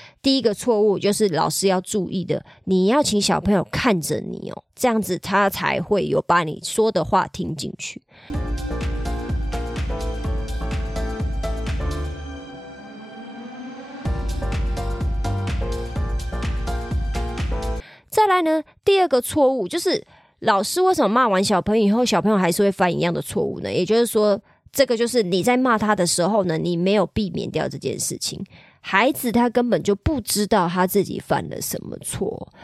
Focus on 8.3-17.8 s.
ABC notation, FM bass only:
X:1
M:4/4
L:1/16
Q:"Swing 16ths" 1/4=126
K:Bb
V:1 name="FM bass" clef=bass
B,,,3 B,,,3 B,,, z3 B,,,3 A,,,3 | A,,,3 A,,,3 A,,, z3 A,,,3 D,,3 | z16 | G,,,3 G,,,3 G,,, z3 G,,3 B,,,3 |
B,,,3 B,,,3 B,,, z3 B,,,3 A,,,3 |]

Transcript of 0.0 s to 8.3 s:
第一个错误，就是老师要注意的。你要请小朋友看着你哦，这样子他才会有把你说的话听进去。